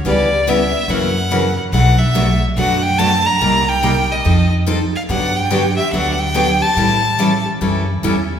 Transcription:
X:1
M:4/4
L:1/8
Q:"Swing" 1/4=143
K:Glyd
V:1 name="Violin"
d2 e2 f3 z | f e2 z f g a _b- | _b g2 _e2 z2 =f | f g2 e f g2 a- |
a3 z4 z |]
V:2 name="Steel-string acoustic guitar"
[C,G,B,EB] z [C,G,B,EB] z [F,CE^A] z [F,CEA] z | [B,,F,A,DFB] z [B,,F,A,DFB] z [B,,F,A,DFB] z [B,,F,A,DFB] z | [=C,G,_B,_EG] z [C,G,B,EG] z [=F,=CEA] z [F,CEA] z | [D,F,B,DG] z [D,F,B,DG] z [D,F,B,DG] z [D,F,B,DG] z |
[E,G,CEA] z [E,G,CEA] z [E,G,CEA] z [E,G,CEA] z |]
V:3 name="Steel-string acoustic guitar"
[C,E,B,CG] z [C,E,B,CG] z [C,E,^A,CF] z [C,E,A,CF] z | [B,,F,A,DF] z [B,,F,A,DF] z [B,,F,A,DF] z [B,,F,A,DF] z | [=C,G,_B,_EG] z [C,G,B,EG] z [=F,=CEA] z [F,CEA] z | [D,F,B,DG] z [D,F,B,DG] z [D,F,B,DG] z [D,F,B,DG] z |
[E,G,CEA] z [E,G,CEA] z [E,G,CEA] z [E,G,CEA] z |]
V:4 name="Upright bass" clef=bass
C,,4 F,,4 | B,,,4 F,,4 | =C,,4 =F,,4 | G,,4 D,,4 |
A,,4 F,,2 E,,2 |]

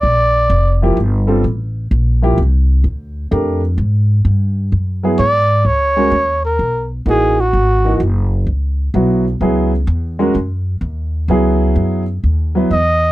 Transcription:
X:1
M:4/4
L:1/8
Q:"Swing" 1/4=128
K:Gdor
V:1 name="Trumpet"
d3 z4 z | z8 | z6 d2 | [K:C#dor] c3 A2 z G F- |
F2 z6 | z8 | z6 d2 |]
V:2 name="Upright piano"
z3 [F,B,EG] z [G,CFA] z2 | z [F,B,EG] z4 [A,DGB] z | z4 z [^F,=B,E^G] z2 | [K:C#dor] z [G,CFA] z4 [E,A,DF] z |
z [E,A,DF] z4 [F,B,EF] z | [F,B,EG] z2 [G,CFA] z4 | [F,B,EG]3 z2 [F,B,EB] z2 |]
V:3 name="Upright bass" clef=bass
B,,,2 F,,,2 G,,,2 A,,,2 | B,,,2 C,,2 D,,2 F,,2 | ^G,,2 =G,,2 ^F,,2 ^G,,2 | [K:C#dor] C,,2 D,,2 B,,,2 =A,,,2 |
G,,,2 F,,,2 C,,2 B,,,2 | C,,2 E,,2 F,,2 D,,2 | C,,2 F,,2 D,,2 E,,2 |]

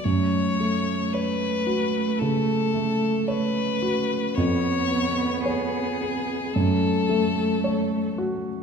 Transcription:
X:1
M:4/4
L:1/8
Q:1/4=56
K:F#phr
V:1 name="Violin"
c2 B2 A2 B2 | c2 ^G2 A3 z |]
V:2 name="Grand piano"
F,, A, c F C, A, c F | ^E,, B, c ^G F,, A, c F |]
V:3 name="Cello"
A,8 | B,4 A,4 |]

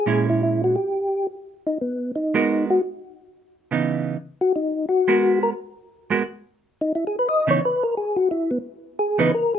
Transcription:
X:1
M:4/4
L:1/8
Q:"Swing" 1/4=175
K:G#m
V:1 name="Tonewheel organ"
G E E F =G3 z | z D B,2 D3 F | z8 | z F D2 F3 A |
z6 z D | (3E G B d c B A G F | E B, z2 G B A G |]
V:2 name="Hollow-body jazz guitar"
[A,,G,CE]4 z4 | z4 z [G,B,FA]3 | z4 z [C,E,B,D]3 | z4 z [G,B,FA]3 |
z3 [G,B,FA] z4 | z3 [C,E,B,D] z4 | z4 z [C,E,B,D] z2 |]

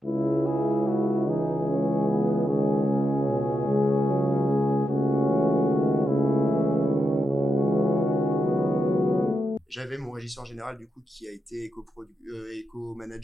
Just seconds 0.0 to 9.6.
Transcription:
X:1
M:12/8
L:1/8
Q:3/8=50
K:C#m
V:1 name="Flugelhorn"
E G F G3 G6 | F3 E2 z F6 |]
V:2 name="French horn section"
E3 D C B, C6 | C3 C3 C3 B,3 |]
V:3 name="Euphonium" clef=bass
G,6 G,3 G, F, G, | A,3 A,2 z G,3 F, F, A, |]
V:4 name="Trombone" clef=bass
C,3 E,3 D, C, B,, C,3 | C, E, D, C, E, D, C, E, D,3 z |]
V:5 name="Tuba" clef=bass
C,,12 | C,,8- C,,3 z |]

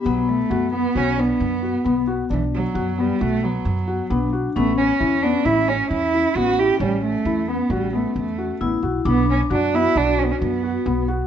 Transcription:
X:1
M:5/4
L:1/16
Q:1/4=133
K:Bm
V:1 name="Felt piano"
B,4 F2 B,2 F2 D4 F2 B,2 F2 | D4 F2 B,2 F2 B,4 F2 B,2 F2 | B,4 E2 B,2 E2 C4 E2 B,2 E2 | C4 E2 B,2 F2 B,4 F2 B,2 F2 |
B,4 F2 B,2 F2 D4 F2 B,2 F2 |]
V:2 name="Vibraphone"
B,16- B,4- | B,16 D4 | C16- C4- | C16 E4 |
D4 F16 |]
V:3 name="Cello"
F,2 A,4 B,2 C2 B,8 z2 | E,2 F,4 G,2 A,2 F,8 z2 | A,2 C4 D2 E2 C2 E4 F2 G2 | G,2 A,4 B,2 G,2 A,2 A,4 z4 |
B,2 C2 D2 E2 D2 C/2 B,/2 C B,6 z2 |]
V:4 name="Upright bass" clef=bass
B,,,4 F,,4 B,,,4 F,,4 B,,,4 | B,,,4 F,,4 B,,,4 F,,4 B,,,4 | A,,,4 E,,4 A,,,4 E,,4 A,,,4 | A,,,4 E,,4 A,,,4 E,,4 A,,,2 B,,,2 |
B,,,4 F,,4 B,,,4 F,,4 B,,,4 |]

